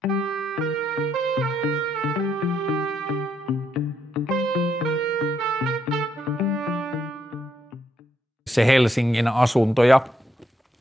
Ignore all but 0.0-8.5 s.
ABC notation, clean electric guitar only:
X:1
M:4/4
L:1/16
Q:1/4=113
K:Cdor
V:1 name="Clean electric guitar" clef=bass
G,2 z2 E,2 z D,2 z C,2 D,2 z D, | G,2 F,2 E,2 z D,2 z C,2 D,2 z D, | G,2 F,2 E,2 z D,2 z C,2 D,2 z D, | G,2 F,2 E,2 z D,2 z C,2 D,2 z D, |]